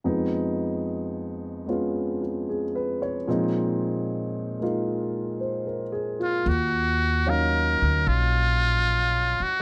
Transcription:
0.04 3.26 F2 soft
0.04 3.26 F3 soft
0.04 1.65 G#3 soft
0.04 1.66 B3 soft
0.04 3.27 D#4 soft
1.67 3.27 G#3 soft
1.67 3.27 B3 soft
1.67 3.28 C#4 soft
1.67 2.20 F4 soft
2.22 2.63 F4 soft
2.49 2.99 G#4 soft
2.75 3.16 B4 soft
3.02 3.43 C#5 soft
3.27 6.47 A#2 soft
3.27 6.47 F3 soft
3.27 4.58 G#3 soft
3.27 6.47 C4 soft
3.27 4.61 D#4 soft
4.59 6.46 G#3 soft
4.59 6.47 A#3 soft
4.59 6.47 D#4 soft
4.59 6.18 F4 soft
5.40 5.81 C5 soft
5.67 6.17 A#4 soft
5.92 6.34 G#4 soft
6.20 6.62 F4 soft
6.20 6.50 F4 medium
6.46 7.77 D#2 medium
6.46 7.31 F#4 medium
7.26 9.62 F#3 soft
7.26 9.62 C#4 soft
7.26 9.62 D#4 soft
7.26 8.10 A#4 medium
7.26 9.62 F5 soft
7.82 8.05 D2 medium
8.07 9.37 A#1 medium
8.07 9.44 F4 medium
9.40 9.62 F#4 medium
9.40 muted upright bass stroke soft

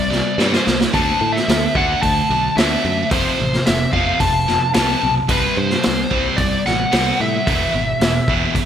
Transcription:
0.00 0.20 C2 medium
0.00 0.42 D5 medium
0.12 0.36 C3 medium
0.12 0.37 G3 medium
0.12 snare soft
0.38 0.57 G2 medium
0.38 0.64 C3 medium
0.38 0.64 G3 medium
0.38 0.65 C4 loud
0.38 0.79 C5 medium
0.38 snare medium
0.53 snare medium
0.66 0.85 C2 medium
0.66 0.91 C3 medium
0.66 0.91 G3 medium
0.66 snare medium
0.81 snare medium
0.93 1.12 D2 medium
0.93 1.19 D3 medium
0.93 1.20 A3 medium
0.93 1.20 D4 medium
0.93 1.36 A5 loud
0.93 kick loud
0.93 open hi-hat soft
1.21 1.39 A2 medium
1.21 1.45 D3 medium
1.21 1.46 A3 medium
1.32 1.76 E5 loud
1.32 snare soft
1.47 1.66 D2 loud
1.47 1.72 D3 medium
1.47 1.72 A3 medium
1.47 snare loud
1.47 open hi-hat medium
1.74 1.93 D2 medium
1.74 2.01 D3 medium
1.74 2.01 A3 loud
1.74 2.01 D4 loud
1.74 2.01 F#5 medium
1.74 kick medium
2.02 2.21 D2 medium
2.02 2.27 D3 medium
2.02 2.27 A3 medium
2.02 2.59 A5 loud
2.02 kick medium
2.02 open hi-hat medium
2.29 2.48 B1 medium
2.29 2.54 D3 medium
2.29 2.54 A3 medium
2.56 2.75 D2 medium
2.56 2.82 D3 medium
2.56 2.82 A3 loud
2.56 2.83 D4 medium
2.56 3.08 E5 medium
2.56 snare loud
2.56 open hi-hat medium
2.85 3.03 F#2 medium
2.85 3.09 D3 medium
2.85 3.09 A3 medium
3.11 3.29 F1 loud
3.11 3.37 F2 medium
3.11 3.38 C3 medium
3.11 3.38 F3 medium
3.11 3.68 C5 medium
3.11 kick loud
3.11 open hi-hat medium
3.38 3.58 A1 medium
3.38 3.63 F2 medium
3.38 3.63 C3 medium
3.53 snare soft
3.66 3.86 F1 loud
3.66 3.91 F2 medium
3.66 3.91 C3 medium
3.66 3.91 E5 medium
3.66 snare loud
3.66 open hi-hat medium
3.92 4.11 F1 medium
3.92 4.18 F2 medium
3.92 4.18 C3 loud
3.92 4.18 F3 loud
3.92 4.21 F5 medium
3.92 kick medium
4.20 4.57 F1 medium
4.20 4.45 F2 medium
4.20 4.45 C3 medium
4.20 4.71 A5 loud
4.20 kick medium
4.20 open hi-hat medium
4.46 4.71 F2 medium
4.46 4.72 C3 medium
4.46 snare soft
4.73 4.94 C2 medium
4.73 5.00 F2 medium
4.73 5.00 C3 medium
4.73 5.00 F3 loud
4.73 5.13 A5 loud
4.73 snare loud
4.73 open hi-hat medium
5.03 5.21 B1 medium
5.03 5.27 F2 medium
5.03 5.27 C3 medium
5.28 5.47 C2 medium
5.28 5.55 C3 medium
5.28 5.55 G3 medium
5.28 5.55 C4 medium
5.28 5.58 B4 loud
5.28 kick loud
5.28 open hi-hat medium
5.57 5.75 G2 medium
5.57 5.81 C3 medium
5.57 5.82 G3 medium
5.57 6.42 C5 medium
5.70 snare soft
5.83 6.04 C2 medium
5.83 6.09 C3 medium
5.83 6.09 G3 medium
5.83 snare loud
5.83 open hi-hat medium
6.11 6.29 C2 medium
6.11 6.37 C3 medium
6.11 6.37 G3 loud
6.11 6.38 C4 loud
6.11 kick medium
6.37 6.56 C2 medium
6.37 6.63 C3 medium
6.37 6.64 G3 medium
6.37 6.62 D5 loud
6.37 kick medium
6.37 open hi-hat soft
6.65 6.85 A1 medium
6.65 6.90 C3 medium
6.65 6.90 G3 medium
6.65 7.22 F#5 loud
6.65 snare soft
6.91 7.11 C2 medium
6.91 7.17 C3 medium
6.91 7.18 G3 medium
6.91 7.18 C4 medium
6.91 snare loud
6.91 open hi-hat medium
7.20 7.38 A2 medium
7.20 7.44 C3 medium
7.20 7.44 G3 medium
7.20 8.66 E5 medium
7.46 7.66 E1 medium
7.46 7.72 E2 medium
7.46 7.72 B2 medium
7.46 7.72 E3 medium
7.46 kick loud
7.46 open hi-hat soft
7.74 7.92 G#1 medium
7.74 7.99 E2 medium
7.74 7.99 B2 medium
8.00 8.19 E1 loud
8.00 8.25 E2 medium
8.00 8.26 B2 medium
8.00 snare loud
8.00 open hi-hat medium
8.28 8.46 E1 medium
8.28 8.54 E2 medium
8.28 8.54 B2 medium
8.28 8.54 E3 medium
8.28 kick medium
8.54 8.66 E1 medium
8.54 8.66 E2 medium
8.54 8.66 B2 medium
8.54 kick medium
8.54 open hi-hat medium

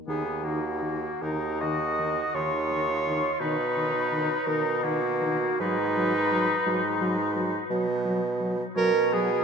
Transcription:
0.08 1.08 D#2 medium
0.08 0.24 D#3 soft
0.08 0.46 B3 medium
0.08 0.45 G#4 medium
0.08 0.45 G#5 medium
0.43 0.60 D#3 soft
0.43 1.24 A#3 soft
0.43 1.23 F#4 medium
0.43 1.24 F#5 soft
0.82 0.98 D#3 soft
1.22 2.22 D#2 medium
1.22 1.38 D#3 soft
1.22 1.63 D#4 medium
1.22 1.60 A#4 medium
1.22 1.62 A#5 medium
1.61 1.79 D#3 soft
1.61 2.37 F#4 medium
1.61 2.36 D#5 medium
1.61 2.36 D#6 medium
1.99 2.15 D#3 soft
2.34 3.28 D#2 medium
2.34 2.51 D#3 soft
2.34 3.42 F4 medium
2.34 3.40 C#5 medium
2.34 3.40 C#6 medium
2.71 2.87 D#3 soft
3.06 3.22 D#3 medium
3.40 4.35 B2 medium
3.40 3.57 D#3 medium
3.40 4.47 D#4 medium
3.40 4.48 B4 medium
3.40 4.48 B5 medium
3.77 3.93 D#3 medium
4.12 4.28 D#3 medium
4.46 5.47 B2 medium
4.46 4.63 D#3 medium
4.46 4.85 D#4 medium
4.46 4.83 A#4 medium
4.46 4.84 A#5 medium
4.83 5.00 D#3 medium
4.83 5.60 A#3 medium
4.83 5.59 F#4 medium
4.83 5.61 F#5 medium
5.22 5.38 D#3 medium
5.60 6.54 G#2 medium
5.60 5.76 F#3 medium
5.60 7.33 D#4 medium
5.60 7.33 B4 medium
5.60 7.36 B5 medium
5.97 6.13 F#3 medium
6.31 6.47 F#3 medium
6.67 7.59 G#2 medium
6.67 6.82 F#3 medium
7.01 7.17 F#3 medium
7.36 7.52 F#3 medium
7.71 8.64 B2 medium
7.71 7.86 F#3 medium
8.05 8.21 F#3 medium
8.40 8.56 F#3 medium
8.76 9.43 B2 medium
8.76 8.92 F#3 medium
8.76 9.15 C#4 medium
8.76 9.15 A#4 loud
8.76 9.15 A#5 medium
9.13 9.29 F#3 medium
9.13 9.43 B3 medium
9.13 9.43 G#4 medium
9.13 9.43 G#5 medium

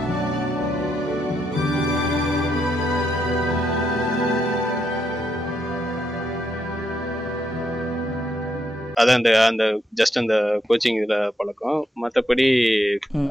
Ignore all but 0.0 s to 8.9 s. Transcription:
0.00 0.54 B1 medium
0.00 1.50 B1 medium
0.00 0.08 F#2 soft
0.00 1.52 B2 medium
0.00 1.39 F#3 medium
0.00 1.58 F#3 soft
0.00 1.03 A3 medium
0.00 1.06 B3 soft
0.00 1.23 B3 medium
0.00 1.39 D4 medium
0.00 0.33 F#4 soft
0.00 0.58 F#4 medium
0.00 0.57 D5 soft
0.00 0.57 D5 medium
0.00 1.22 D5 medium
0.00 1.06 A5 medium
0.00 1.22 F#6 medium
0.08 0.48 F#2 medium
0.08 0.57 D5 medium
0.33 0.72 F#4 medium
0.57 1.53 D2 medium
0.57 1.07 F4 medium
0.57 1.06 B4 medium
0.57 0.96 D5 medium
0.57 4.48 D5 medium
0.57 1.53 D5 medium
0.82 1.21 F#4 soft
1.06 1.44 B3 medium
1.06 1.58 F#4 medium
1.06 1.55 F#4 medium
1.06 1.55 A4 medium
1.30 1.54 F#2 medium
1.53 3.43 E2 medium
1.53 5.42 E2 medium
1.53 5.44 D3 medium
1.53 5.40 G3 medium
1.53 5.40 B3 medium
1.53 2.48 D4 loud
1.53 2.53 G4 medium
1.53 2.51 G4 medium
1.53 5.39 B4 medium
1.53 2.47 D6 loud
1.53 5.40 G6 medium
1.57 3.48 B4 medium
1.77 2.17 B2 medium
2.02 5.92 G3 medium
2.02 2.41 B3 medium
2.25 2.65 G4 medium
2.50 3.47 B3 medium
2.50 3.01 A4 medium
2.50 2.90 B4 medium
2.50 4.41 B4 medium
2.50 5.44 B4 medium
2.50 3.47 B5 loud
2.75 3.14 G4 soft
2.99 3.37 B3 medium
2.99 3.47 G4 medium
2.99 4.91 G4 medium
3.24 3.61 B2 medium
3.46 5.40 E2 medium
3.46 4.92 A3 medium
3.46 4.43 E4 medium
3.46 4.43 E5 medium
3.46 4.93 A5 loud
3.71 4.09 B3 soft
3.95 4.34 B2 soft
4.19 4.58 G4 soft
4.42 5.41 A4 medium
4.42 6.46 B4 soft
4.42 4.83 B4 soft
4.42 4.91 D5 medium
4.68 5.08 G4 soft
4.91 5.43 G3 medium
4.91 5.34 B3 soft
4.91 6.98 G4 soft
4.91 5.42 D5 medium
4.91 5.43 G5 medium
5.19 5.59 B2 soft
5.43 8.95 E2 soft
5.43 6.47 F3 medium
5.43 8.95 G3 medium
5.43 6.35 B3 soft
5.43 8.95 G4 medium
5.43 8.95 B4 medium
5.43 8.95 B4 soft
5.43 8.95 B4 medium
5.43 8.95 D5 medium
5.43 6.46 F5 medium
5.43 8.95 G6 soft
5.70 6.11 B3 soft
5.97 6.37 B2 soft
6.22 6.63 G4 soft
6.46 8.53 E3 soft
6.46 7.01 G3 soft
6.46 8.53 B4 soft
6.46 6.89 B4 soft
6.46 8.54 E5 medium
6.74 7.15 G4 soft
6.99 7.52 A3 soft
6.99 7.40 B3 soft
6.99 8.95 G4 soft
7.26 7.67 B2 soft
7.51 8.95 E2 soft
7.51 8.04 B3 medium
7.51 8.95 E4 soft
7.78 8.18 B3 soft
8.03 8.44 D3 soft
8.03 8.56 C4 medium
8.29 8.69 G4 soft
8.54 8.95 D4 soft
8.54 8.95 B4 soft
8.80 8.95 G4 soft

